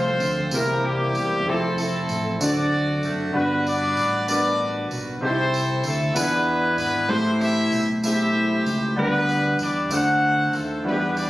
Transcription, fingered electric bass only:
0, 0, Header, 1, 2, 480
1, 0, Start_track
1, 0, Key_signature, -1, "major"
1, 0, Tempo, 625652
1, 1122, Time_signature, 6, 3, 24, 8
1, 2566, Key_signature, 1, "major"
1, 8666, End_track
2, 0, Start_track
2, 0, Title_t, "Fingered electric bass"
2, 0, Program_c, 0, 33
2, 0, Note_on_c, 0, 36, 106
2, 167, Note_off_c, 0, 36, 0
2, 167, Note_on_c, 0, 38, 80
2, 385, Note_off_c, 0, 38, 0
2, 404, Note_on_c, 0, 36, 98
2, 853, Note_off_c, 0, 36, 0
2, 885, Note_on_c, 0, 28, 89
2, 1105, Note_off_c, 0, 28, 0
2, 1121, Note_on_c, 0, 29, 98
2, 1572, Note_off_c, 0, 29, 0
2, 1602, Note_on_c, 0, 33, 86
2, 1824, Note_off_c, 0, 33, 0
2, 1842, Note_on_c, 0, 38, 106
2, 2293, Note_off_c, 0, 38, 0
2, 2323, Note_on_c, 0, 30, 82
2, 2545, Note_off_c, 0, 30, 0
2, 2560, Note_on_c, 0, 31, 106
2, 3013, Note_off_c, 0, 31, 0
2, 3042, Note_on_c, 0, 33, 87
2, 3734, Note_off_c, 0, 33, 0
2, 3768, Note_on_c, 0, 35, 85
2, 3989, Note_off_c, 0, 35, 0
2, 4003, Note_on_c, 0, 36, 106
2, 4454, Note_off_c, 0, 36, 0
2, 4483, Note_on_c, 0, 38, 85
2, 4706, Note_off_c, 0, 38, 0
2, 4725, Note_on_c, 0, 40, 107
2, 5175, Note_off_c, 0, 40, 0
2, 5203, Note_on_c, 0, 32, 86
2, 5425, Note_off_c, 0, 32, 0
2, 5437, Note_on_c, 0, 33, 102
2, 5891, Note_off_c, 0, 33, 0
2, 5926, Note_on_c, 0, 35, 87
2, 6614, Note_off_c, 0, 35, 0
2, 6645, Note_on_c, 0, 37, 96
2, 6865, Note_off_c, 0, 37, 0
2, 6882, Note_on_c, 0, 38, 116
2, 7331, Note_off_c, 0, 38, 0
2, 7364, Note_on_c, 0, 40, 90
2, 7584, Note_off_c, 0, 40, 0
2, 7605, Note_on_c, 0, 38, 105
2, 8052, Note_off_c, 0, 38, 0
2, 8078, Note_on_c, 0, 39, 99
2, 8300, Note_off_c, 0, 39, 0
2, 8319, Note_on_c, 0, 40, 109
2, 8666, Note_off_c, 0, 40, 0
2, 8666, End_track
0, 0, End_of_file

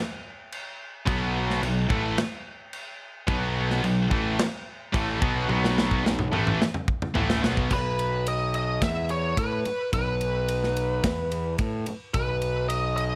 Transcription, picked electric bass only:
0, 0, Header, 1, 3, 480
1, 0, Start_track
1, 0, Tempo, 553506
1, 929, Time_signature, 4, 2, 24, 8
1, 11406, End_track
2, 0, Start_track
2, 0, Title_t, "Picked electric bass"
2, 0, Program_c, 0, 34
2, 930, Note_on_c, 0, 35, 104
2, 1376, Note_off_c, 0, 35, 0
2, 1405, Note_on_c, 0, 35, 78
2, 1630, Note_off_c, 0, 35, 0
2, 1647, Note_on_c, 0, 33, 112
2, 1871, Note_off_c, 0, 33, 0
2, 2844, Note_on_c, 0, 35, 96
2, 3293, Note_off_c, 0, 35, 0
2, 3321, Note_on_c, 0, 35, 79
2, 3548, Note_off_c, 0, 35, 0
2, 3569, Note_on_c, 0, 33, 112
2, 3792, Note_off_c, 0, 33, 0
2, 4285, Note_on_c, 0, 33, 79
2, 4510, Note_off_c, 0, 33, 0
2, 4527, Note_on_c, 0, 35, 92
2, 4751, Note_off_c, 0, 35, 0
2, 4763, Note_on_c, 0, 35, 98
2, 5212, Note_off_c, 0, 35, 0
2, 5238, Note_on_c, 0, 35, 69
2, 5466, Note_off_c, 0, 35, 0
2, 5482, Note_on_c, 0, 33, 99
2, 5708, Note_off_c, 0, 33, 0
2, 6202, Note_on_c, 0, 33, 83
2, 6428, Note_off_c, 0, 33, 0
2, 6441, Note_on_c, 0, 35, 91
2, 6668, Note_off_c, 0, 35, 0
2, 6684, Note_on_c, 0, 35, 97
2, 7613, Note_off_c, 0, 35, 0
2, 7647, Note_on_c, 0, 40, 76
2, 8095, Note_off_c, 0, 40, 0
2, 8128, Note_on_c, 0, 45, 67
2, 8352, Note_off_c, 0, 45, 0
2, 8612, Note_on_c, 0, 35, 89
2, 9537, Note_off_c, 0, 35, 0
2, 9577, Note_on_c, 0, 40, 86
2, 10020, Note_off_c, 0, 40, 0
2, 10050, Note_on_c, 0, 45, 73
2, 10273, Note_off_c, 0, 45, 0
2, 10531, Note_on_c, 0, 35, 91
2, 11406, Note_off_c, 0, 35, 0
2, 11406, End_track
3, 0, Start_track
3, 0, Title_t, "Muted picked electric bass strokes"
3, 8376, Note_on_c, 9, 29, 41
3, 8462, Note_off_c, 9, 29, 0
3, 10294, Note_on_c, 9, 29, 40
3, 10381, Note_off_c, 9, 29, 0
3, 11406, End_track
0, 0, End_of_file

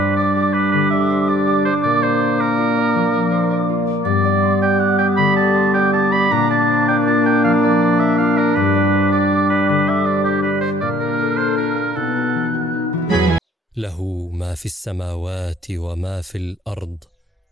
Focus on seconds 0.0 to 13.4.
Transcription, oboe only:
0, 0, Header, 1, 2, 480
1, 0, Start_track
1, 0, Tempo, 372671
1, 2365, Time_signature, 12, 3, 24, 8
1, 10532, Tempo, 379507
1, 17117, End_track
2, 0, Start_track
2, 0, Title_t, "Oboe"
2, 0, Program_c, 0, 68
2, 0, Note_on_c, 0, 71, 53
2, 201, Note_off_c, 0, 71, 0
2, 209, Note_on_c, 0, 74, 65
2, 683, Note_on_c, 0, 71, 64
2, 702, Note_off_c, 0, 74, 0
2, 915, Note_off_c, 0, 71, 0
2, 923, Note_on_c, 0, 71, 74
2, 1155, Note_off_c, 0, 71, 0
2, 1163, Note_on_c, 0, 76, 73
2, 1659, Note_on_c, 0, 74, 63
2, 1679, Note_off_c, 0, 76, 0
2, 2120, Note_off_c, 0, 74, 0
2, 2127, Note_on_c, 0, 72, 70
2, 2235, Note_off_c, 0, 72, 0
2, 2353, Note_on_c, 0, 74, 85
2, 2610, Note_on_c, 0, 72, 73
2, 2629, Note_off_c, 0, 74, 0
2, 3098, Note_on_c, 0, 70, 83
2, 3117, Note_off_c, 0, 72, 0
2, 4756, Note_off_c, 0, 70, 0
2, 5208, Note_on_c, 0, 74, 84
2, 5887, Note_off_c, 0, 74, 0
2, 5948, Note_on_c, 0, 79, 89
2, 6177, Note_on_c, 0, 78, 78
2, 6196, Note_off_c, 0, 79, 0
2, 6411, Note_off_c, 0, 78, 0
2, 6419, Note_on_c, 0, 79, 83
2, 6530, Note_off_c, 0, 79, 0
2, 6656, Note_on_c, 0, 83, 91
2, 6898, Note_off_c, 0, 83, 0
2, 6907, Note_on_c, 0, 81, 86
2, 7380, Note_off_c, 0, 81, 0
2, 7394, Note_on_c, 0, 79, 89
2, 7631, Note_off_c, 0, 79, 0
2, 7642, Note_on_c, 0, 81, 82
2, 7875, Note_on_c, 0, 83, 88
2, 7894, Note_off_c, 0, 81, 0
2, 8135, Note_on_c, 0, 82, 85
2, 8154, Note_off_c, 0, 83, 0
2, 8370, Note_off_c, 0, 82, 0
2, 8381, Note_on_c, 0, 81, 82
2, 8846, Note_off_c, 0, 81, 0
2, 8861, Note_on_c, 0, 79, 83
2, 8966, Note_off_c, 0, 79, 0
2, 9108, Note_on_c, 0, 81, 78
2, 9334, Note_off_c, 0, 81, 0
2, 9347, Note_on_c, 0, 79, 86
2, 9574, Note_off_c, 0, 79, 0
2, 9588, Note_on_c, 0, 77, 85
2, 9692, Note_off_c, 0, 77, 0
2, 9835, Note_on_c, 0, 74, 77
2, 10298, Note_on_c, 0, 76, 85
2, 10317, Note_off_c, 0, 74, 0
2, 10526, Note_off_c, 0, 76, 0
2, 10533, Note_on_c, 0, 77, 82
2, 10781, Note_on_c, 0, 70, 70
2, 10800, Note_off_c, 0, 77, 0
2, 11007, Note_on_c, 0, 71, 81
2, 11026, Note_off_c, 0, 70, 0
2, 11714, Note_off_c, 0, 71, 0
2, 11721, Note_on_c, 0, 74, 80
2, 12187, Note_off_c, 0, 74, 0
2, 12204, Note_on_c, 0, 71, 73
2, 12434, Note_off_c, 0, 71, 0
2, 12444, Note_on_c, 0, 71, 77
2, 12690, Note_on_c, 0, 76, 68
2, 12709, Note_off_c, 0, 71, 0
2, 12911, Note_on_c, 0, 74, 58
2, 12930, Note_off_c, 0, 76, 0
2, 13134, Note_off_c, 0, 74, 0
2, 13142, Note_on_c, 0, 67, 70
2, 13367, Note_off_c, 0, 67, 0
2, 13375, Note_on_c, 0, 71, 59
2, 13604, Note_off_c, 0, 71, 0
2, 13612, Note_on_c, 0, 72, 61
2, 13723, Note_off_c, 0, 72, 0
2, 13865, Note_on_c, 0, 74, 63
2, 13973, Note_off_c, 0, 74, 0
2, 14094, Note_on_c, 0, 70, 57
2, 14573, Note_on_c, 0, 72, 66
2, 14592, Note_off_c, 0, 70, 0
2, 14821, Note_off_c, 0, 72, 0
2, 14827, Note_on_c, 0, 70, 51
2, 15313, Note_on_c, 0, 69, 53
2, 15332, Note_off_c, 0, 70, 0
2, 16044, Note_off_c, 0, 69, 0
2, 16780, Note_on_c, 0, 80, 46
2, 16886, Note_off_c, 0, 80, 0
2, 17011, Note_on_c, 0, 80, 44
2, 17117, Note_off_c, 0, 80, 0
2, 17117, End_track
0, 0, End_of_file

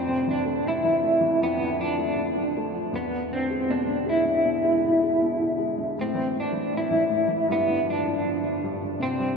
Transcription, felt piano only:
0, 0, Header, 1, 2, 480
1, 0, Start_track
1, 0, Tempo, 759494
1, 1847, Time_signature, 4, 2, 24, 8
1, 5916, End_track
2, 0, Start_track
2, 0, Title_t, "Felt piano"
2, 0, Program_c, 0, 0
2, 0, Note_on_c, 0, 41, 56
2, 51, Note_on_c, 0, 48, 47
2, 67, Control_c, 0, 64, 127
2, 174, Note_on_c, 0, 52, 45
2, 284, Note_on_c, 0, 57, 47
2, 400, Note_off_c, 0, 48, 0
2, 409, Note_on_c, 0, 48, 43
2, 523, Note_off_c, 0, 52, 0
2, 533, Note_on_c, 0, 52, 43
2, 638, Note_off_c, 0, 57, 0
2, 648, Note_on_c, 0, 57, 50
2, 754, Note_off_c, 0, 52, 0
2, 763, Note_on_c, 0, 52, 46
2, 866, Note_off_c, 0, 41, 0
2, 874, Note_off_c, 0, 48, 0
2, 881, Note_off_c, 0, 57, 0
2, 883, Note_off_c, 0, 52, 0
2, 894, Note_on_c, 0, 41, 59
2, 898, Control_c, 0, 64, 0
2, 1002, Control_c, 0, 64, 127
2, 1009, Note_on_c, 0, 50, 45
2, 1129, Note_on_c, 0, 53, 45
2, 1247, Note_on_c, 0, 57, 44
2, 1355, Note_off_c, 0, 50, 0
2, 1364, Note_on_c, 0, 50, 45
2, 1489, Note_off_c, 0, 53, 0
2, 1498, Note_on_c, 0, 53, 42
2, 1611, Note_off_c, 0, 57, 0
2, 1620, Note_on_c, 0, 57, 49
2, 1718, Note_off_c, 0, 53, 0
2, 1727, Note_on_c, 0, 53, 43
2, 1824, Note_off_c, 0, 41, 0
2, 1830, Note_off_c, 0, 50, 0
2, 1843, Note_off_c, 0, 53, 0
2, 1846, Note_off_c, 0, 57, 0
2, 1849, Note_on_c, 0, 40, 54
2, 1855, Control_c, 0, 64, 0
2, 1968, Control_c, 0, 64, 127
2, 2096, Note_on_c, 0, 50, 44
2, 2215, Note_on_c, 0, 56, 46
2, 2333, Note_on_c, 0, 47, 43
2, 2434, Note_off_c, 0, 50, 0
2, 2444, Note_on_c, 0, 50, 44
2, 2554, Note_off_c, 0, 56, 0
2, 2563, Note_on_c, 0, 56, 48
2, 2675, Note_off_c, 0, 50, 0
2, 2685, Note_on_c, 0, 50, 46
2, 2796, Note_off_c, 0, 47, 0
2, 2806, Note_on_c, 0, 47, 56
2, 2919, Note_off_c, 0, 56, 0
2, 2929, Note_on_c, 0, 56, 42
2, 3051, Note_off_c, 0, 50, 0
2, 3061, Note_on_c, 0, 50, 44
2, 3169, Note_off_c, 0, 56, 0
2, 3178, Note_on_c, 0, 56, 43
2, 3284, Note_off_c, 0, 47, 0
2, 3294, Note_on_c, 0, 47, 42
2, 3399, Note_off_c, 0, 50, 0
2, 3409, Note_on_c, 0, 50, 39
2, 3519, Note_off_c, 0, 56, 0
2, 3528, Note_on_c, 0, 56, 47
2, 3643, Note_off_c, 0, 50, 0
2, 3653, Note_on_c, 0, 50, 42
2, 3751, Note_off_c, 0, 40, 0
2, 3761, Note_off_c, 0, 47, 0
2, 3765, Note_off_c, 0, 56, 0
2, 3770, Note_off_c, 0, 50, 0
2, 3780, Note_on_c, 0, 45, 53
2, 3783, Control_c, 0, 64, 0
2, 3883, Note_on_c, 0, 52, 43
2, 3905, Control_c, 0, 64, 127
2, 3992, Note_off_c, 0, 45, 0
2, 4002, Note_on_c, 0, 45, 44
2, 4113, Note_off_c, 0, 52, 0
2, 4123, Note_on_c, 0, 52, 43
2, 4232, Note_off_c, 0, 45, 0
2, 4241, Note_on_c, 0, 45, 42
2, 4356, Note_off_c, 0, 52, 0
2, 4365, Note_on_c, 0, 52, 42
2, 4472, Note_off_c, 0, 45, 0
2, 4481, Note_on_c, 0, 45, 46
2, 4592, Note_off_c, 0, 52, 0
2, 4602, Note_on_c, 0, 52, 45
2, 4721, Note_off_c, 0, 45, 0
2, 4725, Note_off_c, 0, 52, 0
2, 4726, Note_on_c, 0, 43, 58
2, 4743, Control_c, 0, 64, 0
2, 4854, Note_on_c, 0, 50, 43
2, 4871, Control_c, 0, 64, 127
2, 4965, Note_on_c, 0, 53, 43
2, 5072, Note_off_c, 0, 50, 0
2, 5082, Note_on_c, 0, 50, 46
2, 5200, Note_off_c, 0, 53, 0
2, 5210, Note_on_c, 0, 53, 45
2, 5323, Note_off_c, 0, 50, 0
2, 5332, Note_on_c, 0, 50, 42
2, 5444, Note_off_c, 0, 43, 0
2, 5454, Note_on_c, 0, 43, 46
2, 5564, Note_off_c, 0, 50, 0
2, 5573, Note_on_c, 0, 50, 45
2, 5679, Note_off_c, 0, 53, 0
2, 5682, Note_on_c, 0, 48, 58
2, 5688, Note_off_c, 0, 43, 0
2, 5691, Note_off_c, 0, 50, 0
2, 5703, Control_c, 0, 64, 0
2, 5804, Control_c, 0, 64, 127
2, 5805, Note_on_c, 0, 55, 45
2, 5916, Note_off_c, 0, 48, 0
2, 5916, Note_off_c, 0, 55, 0
2, 5916, End_track
0, 0, End_of_file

